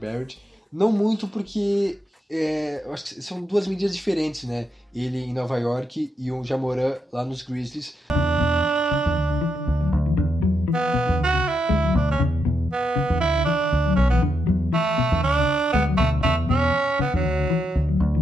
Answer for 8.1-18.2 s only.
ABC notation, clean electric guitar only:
X:1
M:4/4
L:1/16
Q:"Swing 16ths" 1/4=119
K:Dlyd
V:1 name="Clean electric guitar" clef=bass
C,2 B,,2 z2 C, D,2 D, E, D,2 F,2 E, | D,2 F,2 E,2 B,, D,2 C,2 z G, F, B,,2 | C,2 B,,2 z2 C, D,2 D, E, D,2 F,2 E, | D,2 F,2 E,2 B,, D,2 C,2 z G, F, B,,2 |
C,2 B,,2 z2 C, D,2 D, E, z2 F,2 E, |]